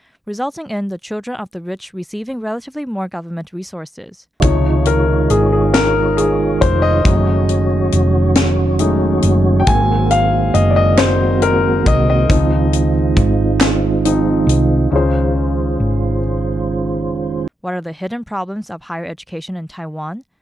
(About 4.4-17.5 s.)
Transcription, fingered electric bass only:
X:1
M:6/8
L:1/8
Q:3/8=46
K:Db
V:1 name="Fingered electric bass" clef=bass
D,,2 A,,,3 F,,, | G,,,2 F,,,3 G,,, | A,,,2 G,,,3 C,, | D,,2 A,,,3 C,, |
D,,2 A,,,3 F,,, |]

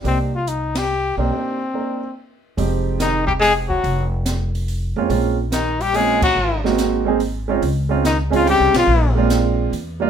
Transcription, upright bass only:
X:1
M:3/4
L:1/8
Q:"Swing" 1/4=143
K:Cm
V:1 name="Upright bass" clef=bass
C,,4- C,, =B,,, | z6 | [K:Fm] F,,,6 | F,,,4- F,,, F,, |
B,,,6 | A,,,6 | D,,4- (3D,, C,, =B,,, | B,,,4 =E,,2 |]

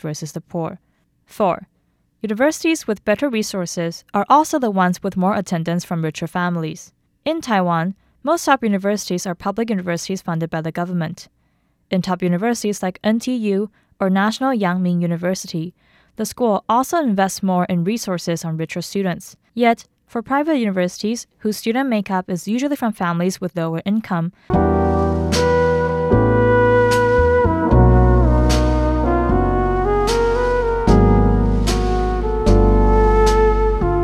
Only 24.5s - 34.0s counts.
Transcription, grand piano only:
X:1
M:4/4
L:1/8
Q:"Swing" 1/4=76
K:Cblyd
V:1 name="Grand piano"
[=G,=B,=D=E_g]4 [=A,B,^CE=G]4 | [^F,^A,=B,^C^D]3 [B,C=f]4- [B,Cf] | [G,B,CEG]4 [=G,=A,=B,=DF]4 |]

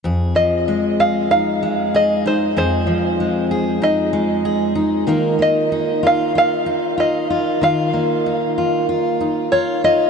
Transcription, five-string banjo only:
X:1
M:4/4
L:1/8
Q:1/4=95
K:Fm
V:1 name="Five-string banjo"
z e2 f f2 e c | c4 e3 z | z e2 f f2 e2 | f6 d e |]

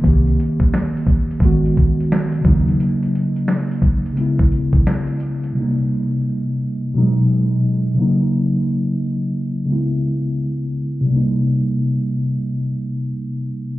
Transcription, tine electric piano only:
X:1
M:4/4
L:1/8
Q:"Swing 16ths" 1/4=87
K:Eblyd
V:1 name="Tine electric piano"
[E,B,CG]4 [E,_A,_C_G]3 [_D,_G,B,E]- | [_D,_G,B,E]4 [D,_A,_C_F]4 | [C,G,B,E]4 [_C,_G,_A,E]3 [_D,G,B,E]- | [_D,_G,B,E]4 [D,_A,_C_F]4 |
[C,G,B,E]8 |]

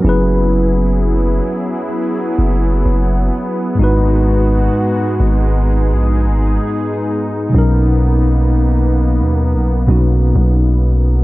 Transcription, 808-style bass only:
X:1
M:4/4
L:1/16
Q:"Swing 16ths" 1/4=64
K:G#m
V:1 name="808-style bass" clef=bass
F,,,6 z4 F,,,2 F,,,2 z2 | G,,,4 z2 G,,,3 A,,,3/2 G,,,3/2 z4 | B,,,6- B,,, D,,3/2 B,,,3/2 B,,,2 B,,,4 |]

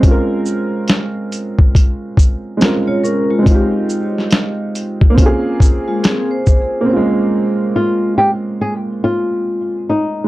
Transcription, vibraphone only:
X:1
M:4/4
L:1/16
Q:"Swing 16ths" 1/4=70
K:Bbdor
V:1 name="Vibraphone"
z12 z [Fd] [DB] [A,F]- | [A,F] z8 z2 [A,F] [CA] c3 | z16 |]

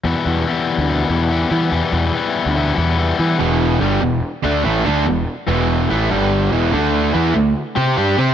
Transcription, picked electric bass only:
X:1
M:4/4
L:1/16
Q:1/4=144
K:Em
V:1 name="Picked electric bass" clef=bass
E,, z E,,2 z3 D,,3 E,,4 E,2 | E,, z E,,2 z3 D,,3 E,,4 E,2 | E,,,4 G,,,2 E,,,2 z2 D,,2 A,,,2 D,,2 | E,,,2 z2 E,,,4 A,,,2 G,,,4 E,,,2 |
D,,4 E,,2 D,,2 z2 C,2 G,,2 C,2 |]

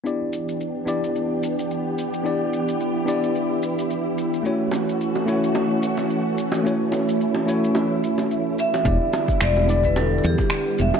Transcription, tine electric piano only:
X:1
M:4/4
L:1/8
Q:"Swing 16ths" 1/4=109
K:Edor
V:1 name="Tine electric piano"
[B,DEGd]3 [B,DEGd]4- [B,DEGd] | [B,DEGd]3 [B,DEGd]4- [B,DEGd] | [A,CEFc]3 [A,CEFc]4- [A,CEFc] | [A,CEFc]3 [A,CEFc]4- [A,CEFc] |
[B,DEGd]3 [B,DEGd]4- [B,DEGd] |]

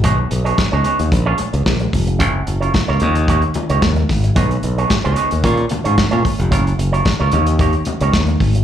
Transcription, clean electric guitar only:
X:1
M:4/4
L:1/16
Q:1/4=111
K:Ebdor
V:1 name="Clean electric guitar"
[=B,^D^G^c] z2 [B,DGc] z [B,DGc] [B,DGc] z2 [_DFAd] z6 | [DFBd] z2 [DFBd] z [DFBd] [B,E=Gd] z [B,EGd] z2 [B,EGd] z4 | [=B,^D^G^c] z2 [B,DGc] z [B,DGc] [B,DGc] z [_DFAd] z2 [DFAd] z [DFAd] z2 | [DFBd] z2 [DFBd] z [DFBd] [B,E=Gd] z [B,EGd] z2 [B,EGd] z4 |]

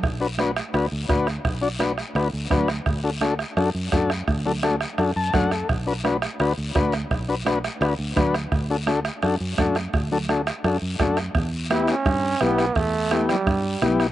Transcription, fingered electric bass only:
X:1
M:4/4
L:1/8
Q:1/4=170
K:Bm
V:1 name="Fingered electric bass" clef=bass
B,,,4 D,, D,, D,,2 | B,,,4 D,, D,, D,,2 | D,,4 F,, F,, F,,2 | D,,4 F,, F,, F,,2 |
B,,,4 D,, D,, D,,2 | B,,,4 D,, D,, D,,2 | D,,4 F,, F,, F,,2 | D,,4 F,, F,, F,,2 |
E,,4 G,,2 B,,,2 | E,,4 G,,2 B,,,2 |]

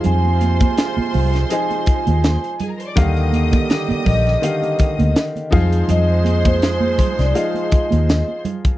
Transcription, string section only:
X:1
M:4/4
L:1/16
Q:"Swing 16ths" 1/4=82
K:Fdor
V:1 name="String section"
[cc']12- [cc']3/2 z/2 [Aa]/2 [Bb]/2 [cc']/2 [dd']/2 | [ee']12 z2 [cc']2- | [cc']12- [cc']2 z2 |]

